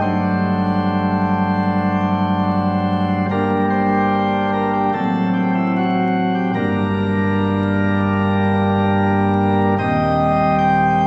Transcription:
0.01 G1 G2 F#3 A3 D4 C5
3.31 G1 G2 G3 A#3 D4 A#4
3.70 C5
4.54 A#4
4.73 G4
4.94 A1 A2 F#3 C4 A4
5.34 G4
5.55 E4
5.77 F#4
6.35 G4
6.55 G1 G2 G3 A#3 D4 A#4
9.79 D#1 D#2 G3 C4 G4 D#5
10.58 G5

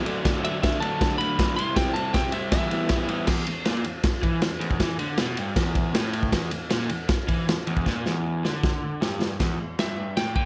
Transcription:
0.05 D3 F#3 A3 D4, ride
0.24 D3 F#3 A3 D4, kick, snare, ride
0.43 D3 F#3 A3 D4 E5, ride
0.62 D3 F#3 A3 D4 E5, kick, snare, ride
0.80 D3 F#3 A3 D4 A5, ride
1.01 D3 F#3 A3 D4, kick, snare, ride
1.18 D3 F#3 A3 D4 B5, ride
1.38 D3 F#3 A3 D4, kick, snare, ride
1.56 C3 G3 C4 E4 C6, ride
1.75 C3 G3 C4 E4 G5, kick, snare, ride
1.94 C3 G3 C4 E4 A5, ride
2.13 C3 G3 C4 E4 G5, kick, snare, ride
2.32 C3 G3 C4 E4 E5, ride
2.52 E3 G3 B3 E4 E5, kick, snare, ride
2.71 E3 G3 B3 E4, ride
2.89 E3 G3 B3 E4, kick, snare, ride
3.09 E3 G3 B3 E4, ride
3.27 E2, kick, snare, crash
3.47 E2, ride
3.65 A#2, snare, ride
3.84 E2, ride
4.03 muted overdriven electric guitar stroke, kick, snare, ride
4.22 E3, kick, ride
4.42 E2, snare, ride
4.60 E2, ride
4.71 kick
4.80 E3, kick, snare, ride
4.99 D3, ride
5.17 B2, snare, ride
5.37 G2, ride
5.56 E2, kick, snare, ride
5.75 kick, ride
5.94 A2, snare, ride
6.13 ride
6.23 kick
6.32 E2, kick, snare, ride
6.51 E2, ride
6.70 A#2, snare, ride
6.89 E2, ride
7.09 muted overdriven electric guitar stroke, kick, snare, ride
7.28 E3, kick, ride
7.48 E2, snare, ride
7.67 E2, ride
7.77 kick
7.85 A#2, kick, snare
8.06 E2, snare
8.44 D3, snare
8.63 kick, snare
9.01 G2, snare
9.22 snare
9.40 E2, kick, snare, crash
9.61 E2
9.79 G2 E5, snare, crash
10.17 A2 G5, snare, crash
10.35 A#2 G5, kick

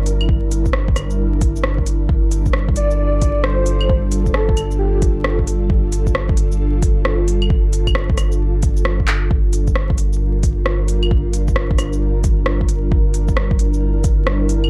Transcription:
Already playing: G1 G3 D4 E4 A#4
0.06 open hi-hat, shaker
0.21 claves
0.29 kick
0.51 open hi-hat, shaker
0.65 kick, shaker
0.73 cross-stick
0.88 kick
0.96 cross-stick, open hi-hat, claves, shaker
1.10 shaker
1.41 kick, open hi-hat, shaker
1.56 shaker
1.63 cross-stick
1.78 kick
1.86 open hi-hat, shaker
2.08 G1 F4 A4, kick
2.31 open hi-hat, shaker
2.46 kick, shaker
2.53 cross-stick
2.69 kick
2.76 D5, open hi-hat, shaker
2.91 shaker
2.99 D5
3.22 kick, open hi-hat, shaker
3.44 C5, cross-stick
3.66 C5, open hi-hat, shaker
3.81 claves
3.89 kick
4.12 open hi-hat, shaker
4.26 kick, shaker
4.34 A4, cross-stick
4.49 kick
4.57 open hi-hat, claves, shaker
4.71 shaker
4.79 G4
4.94 G4
5.02 kick, open hi-hat, shaker
5.24 cross-stick
5.39 kick
5.47 open hi-hat, shaker
5.70 kick
5.92 open hi-hat, shaker
6.07 kick, shaker
6.15 cross-stick
6.29 kick
6.37 open hi-hat, shaker
6.52 shaker
6.82 kick, open hi-hat, shaker
7.05 cross-stick
7.28 open hi-hat, shaker
7.42 claves
7.50 kick
7.73 open hi-hat, shaker
7.87 kick, claves, shaker
7.95 cross-stick
8.10 kick
8.18 cross-stick, open hi-hat, claves, shaker
8.32 shaker
8.63 kick, open hi-hat, shaker
8.77 shaker
8.85 cross-stick
9.00 kick
9.08 clap, open hi-hat, shaker
9.31 G1 G3 D4 F4 A#4, kick
9.53 open hi-hat, shaker
9.67 kick, shaker
9.75 cross-stick
9.90 kick
9.98 open hi-hat, shaker
10.13 shaker
10.43 kick, open hi-hat, shaker
10.66 cross-stick
10.88 open hi-hat, shaker
11.03 claves
11.11 kick
11.33 open hi-hat, shaker
11.48 kick, shaker
11.56 cross-stick
11.71 kick
11.79 cross-stick, open hi-hat, claves, shaker
11.93 shaker
12.24 kick, open hi-hat, shaker
12.46 cross-stick
12.61 kick
12.69 open hi-hat, shaker
12.92 E4, kick
13.14 open hi-hat, shaker
13.28 kick, shaker
13.37 cross-stick
13.51 kick
13.59 open hi-hat, shaker
13.74 shaker
14.04 kick, open hi-hat, shaker
14.27 cross-stick
14.49 open hi-hat, shaker
14.64 claves

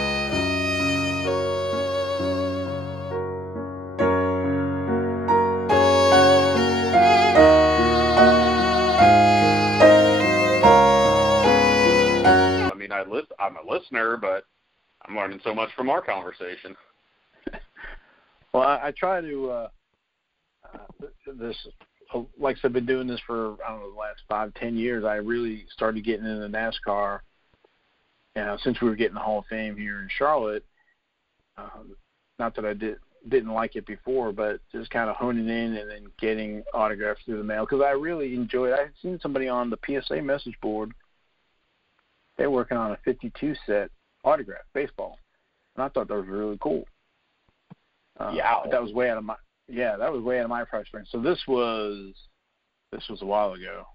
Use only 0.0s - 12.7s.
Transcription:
Already playing: C#2 G#4 B4 D#5
0.31 F#2 D#5
0.79 C#3
1.24 F#4 A#4 C#5
1.73 C#4
2.19 F#2
2.66 C#3
3.10 F#4 A#4
3.55 C#4
3.99 F#2 C#4 A#4 C#5
4.44 C#3
4.87 A#3 F#4
5.28 F#3 A#4 A#5
5.69 F#2 G#4 C#5 G#5
6.12 C#3 F#4 C#5 F#5
6.54 A#3 F#4 A#4
6.93 F#3 F4 F5
6.99 G#4
7.35 D#2 D#4 F#4 A#4 D#5
7.77 A#2
8.17 A#3 F#4 D#5 F#5
8.59 F#3
8.98 G#2 F4 G#4 F5
9.41 D#3
9.80 C4 D#4 A#4 C5 D#5
10.20 F#3 C5
10.63 C#2 A#4 C#5 F5 A#5
11.05 G#2
11.44 B3 C#4 G#4 B4 F5 G#5
11.85 F3
12.24 F#2 F#4 A#4 C#5 F#5
12.65 C#3 F#4

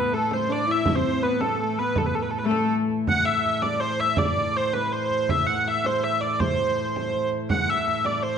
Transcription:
Already playing: A2 E3 B3 B4
0.12 A3 A4
0.31 C5, frame drum
0.49 D4 D5
0.68 E4 E5, frame drum
0.86 E4 E5, frame drum
0.94 C4 C5
1.22 B3 B4
1.41 A3 A4, frame drum
1.59 A3 A4
1.78 B3 B4, frame drum
1.96 A4, frame drum
2.06 B4
2.15 A4, frame drum
2.22 B4
2.30 A4
2.38 B4
2.44 A3 A4
2.51 frame drum
2.90 frame drum
3.07 A2 E3 F#5, frame drum
3.25 E5
3.45 E5, frame drum
3.62 D5, frame drum
3.80 C5
4.00 E5, frame drum
4.17 D5, frame drum
4.54 C5, frame drum
4.73 B4, frame drum
4.92 C5
5.10 frame drum
5.29 E5, frame drum
5.47 F#5
5.67 E5, frame drum
5.84 C5, frame drum
6.03 E5
6.21 D5, frame drum
6.40 C5, frame drum
6.59 frame drum
6.96 frame drum
7.14 frame drum
7.33 frame drum
7.50 A2 E3 F#5, frame drum
7.70 E5
7.87 E5, frame drum
8.05 D5, frame drum
8.23 C5

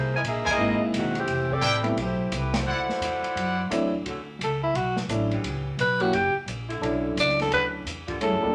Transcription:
Already playing: C2 A#3 E4 G#4 C5
0.15 E4 A#4 D#5 G#5
0.23 A#1, hi-hat pedal, ride
0.27 A#3 D#4 G#4 E5
0.45 E4 A#4 C5 G#5, muted upright bass stroke, kick, crash
0.50 A#3 E4 G#4 D#5
0.58 G#1 G#3 A#3 C4 D#4 E4
0.80 muted upright bass stroke
0.93 E1, hi-hat pedal, ride
0.97 D#3 G#3 C4 F#4
1.15 E3 A3 C4 G4, ride
1.27 F1, ride
1.50 C4 G4 A4 D5, kick
1.61 A1 E4 A4 B4 G5, hi-hat pedal, ride
1.83 G3 A3 B3 C4 E4, ride
1.96 B1, ride
2.00 A3 E4 G4 C5
2.32 C2 A3 E4 G4 B4, hi-hat pedal, ride
2.54 A3 E4 F#4 C5, snare, ride
2.65 D2 E4 C5 D5 F#5
2.88 muted upright bass stroke, snare
3.00 E2, hi-hat pedal, ride
3.22 muted upright bass stroke, ride
3.35 F#2, ride
3.70 E2 F#3 A3 C4 D4 E4, hi-hat pedal, ride
4.04 D2 D3 A3 C#4 F#4, ride
4.39 C#2, hi-hat pedal, ride
4.44 A4
4.63 E4
4.74 B1 F#4, ride
4.97 snare
5.08 A1 F#3 A3 C#4 D4 E4, hi-hat pedal, ride
5.31 E3 B3 C#4 G4, ride
5.43 C#2, ride
5.77 B1 B4, hi-hat pedal, ride
6.00 F#3 A#3 C#4 E4 F#4 G4, ride
6.12 F#1 G4, ride
6.34 muted upright bass stroke
6.46 A#1, hi-hat pedal, ride
6.68 D3 A3 E4, ride
6.81 B1 F#3 C#4 D4 E4 A4, ride
7.16 C#2, hi-hat pedal, ride
7.20 D5
7.29 snare
7.40 A4, snare, ride
7.51 D2 B4, ride
7.85 E2, hi-hat pedal, ride
8.07 D3 G3 A#3 F4, kick, ride
8.20 G2 F#3 A3 C#4 E4 G#4 A4, ride
8.31 F2
8.43 D2 G3 A#3 D4 F4 A4

